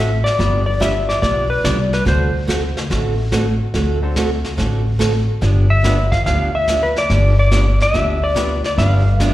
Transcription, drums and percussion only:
0.26 snare
0.39 brush sweep, kick, snare
0.81 kick, snare, hi-hat pedal
1.09 snare
1.22 brush sweep, kick, snare
1.64 kick, snare, hi-hat pedal
1.93 snare
2.06 brush sweep, kick, snare
2.48 kick, snare, hi-hat pedal
2.77 snare
2.90 brush sweep, kick, snare
3.32 kick, snare, hi-hat pedal
3.74 brush sweep, kick, snare
4.16 kick, snare, hi-hat pedal
4.44 snare
4.58 brush sweep, kick, snare
5.00 kick, snare, hi-hat pedal
5.42 brush sweep, kick, snare
5.84 kick, snare, hi-hat pedal
6.12 kick, snare
6.26 brush sweep, kick, snare
6.68 kick, snare, hi-hat pedal
6.96 snare
7.10 brush sweep, kick, snare
7.52 kick, snare, hi-hat pedal
7.80 snare
7.94 brush sweep, kick, snare
8.36 kick, snare, hi-hat pedal
8.64 snare
8.78 brush sweep, kick, snare
9.20 kick, snare, hi-hat pedal

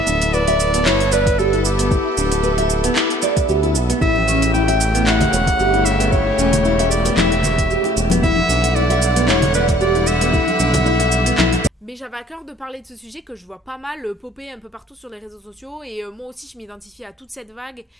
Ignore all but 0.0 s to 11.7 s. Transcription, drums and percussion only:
0.07 cabasa
0.22 open hi-hat, cabasa
0.34 cabasa
0.47 open hi-hat
0.60 cabasa
0.74 open hi-hat, cabasa
0.86 clap, cabasa
1.00 open hi-hat
1.12 cabasa
1.26 kick, open hi-hat, cabasa
1.39 cabasa
1.53 open hi-hat
1.65 cabasa
1.79 open hi-hat, cabasa
1.91 kick, cabasa
2.17 cabasa
2.32 open hi-hat, cabasa
2.44 cabasa
2.58 open hi-hat
2.70 cabasa
2.84 open hi-hat, cabasa
2.96 clap, cabasa
3.10 open hi-hat
3.22 cabasa
3.37 kick, open hi-hat, cabasa
3.49 cabasa
3.63 open hi-hat
3.75 cabasa
3.90 open hi-hat, cabasa
4.01 kick, cabasa
4.16 high conga
4.28 cabasa
4.42 open hi-hat, cabasa
4.54 cabasa
4.68 open hi-hat
4.81 cabasa
4.95 open hi-hat, cabasa
5.07 clap, cabasa
5.21 open hi-hat, low conga
5.33 cabasa
5.47 kick, open hi-hat, muted conga, cabasa
5.60 cabasa
5.74 open hi-hat
5.86 cabasa
6.00 open hi-hat, cabasa
6.12 kick, cabasa
6.39 cabasa
6.53 open hi-hat, low conga, cabasa
6.65 cabasa
6.79 open hi-hat
6.91 cabasa
7.05 open hi-hat, muted conga, cabasa
7.17 clap, high conga, cabasa
7.32 open hi-hat, muted conga
7.43 low conga, cabasa
7.58 kick, open hi-hat, cabasa
7.70 cabasa
7.84 open hi-hat, muted conga
7.97 cabasa
8.10 open hi-hat, muted conga, high conga, cabasa
8.23 kick, cabasa
8.36 high conga
8.49 cabasa
8.64 open hi-hat, cabasa
8.76 cabasa
8.90 open hi-hat
9.02 cabasa
9.16 open hi-hat, cabasa
9.29 clap, cabasa
9.42 open hi-hat, low conga
9.54 cabasa
9.68 kick, open hi-hat, muted conga, cabasa
9.81 cabasa
9.95 open hi-hat
10.07 cabasa
10.21 open hi-hat, cabasa
10.33 kick, cabasa
10.47 open hi-hat, high conga
10.59 cabasa
10.74 open hi-hat, low conga, cabasa
10.86 cabasa
11.00 open hi-hat
11.12 cabasa
11.26 open hi-hat, muted conga, cabasa
11.38 clap, high conga, cabasa
11.53 open hi-hat, muted conga

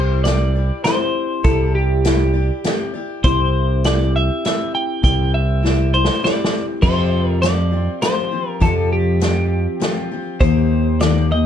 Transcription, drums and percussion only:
0.25 snare, closed hi-hat
0.84 snare, closed hi-hat
1.44 kick, closed hi-hat
2.05 snare, closed hi-hat
2.64 snare, closed hi-hat
3.24 kick, closed hi-hat
3.84 snare, closed hi-hat
4.45 snare, closed hi-hat
5.04 kick, closed hi-hat
5.65 snare
6.05 snare
6.25 snare
6.44 snare
6.83 kick, crash
7.43 snare, closed hi-hat
8.02 snare, closed hi-hat
8.62 kick, closed hi-hat
9.21 snare, closed hi-hat
9.81 snare, closed hi-hat
10.41 kick, closed hi-hat
11.00 snare, closed hi-hat

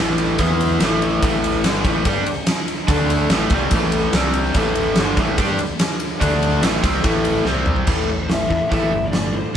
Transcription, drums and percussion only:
0.18 ride
0.38 kick, ride
0.61 ride
0.80 snare, ride
1.02 ride
1.23 kick, ride
1.44 ride
1.64 snare, ride
1.85 kick, ride
2.05 kick, ride
2.26 ride
2.47 snare, ride
2.68 ride
2.88 kick, ride
3.10 ride
3.30 snare, ride
3.50 kick, ride
3.71 kick, ride
3.92 ride
4.13 snare, ride
4.34 ride
4.54 kick, ride
4.75 ride
4.96 snare, ride
5.17 kick, snare, ride
5.38 kick, ride
5.59 ride
5.79 snare, ride
6.00 ride
6.21 kick, ride
6.42 ride
6.63 snare, ride
6.84 kick, ride
7.04 kick, ride
7.25 ride
7.45 snare
7.55 high tom
7.66 mid tom
7.76 floor tom
7.87 kick, crash
8.29 snare, open hi-hat
8.51 kick
8.71 kick, open hi-hat
9.13 snare, open hi-hat

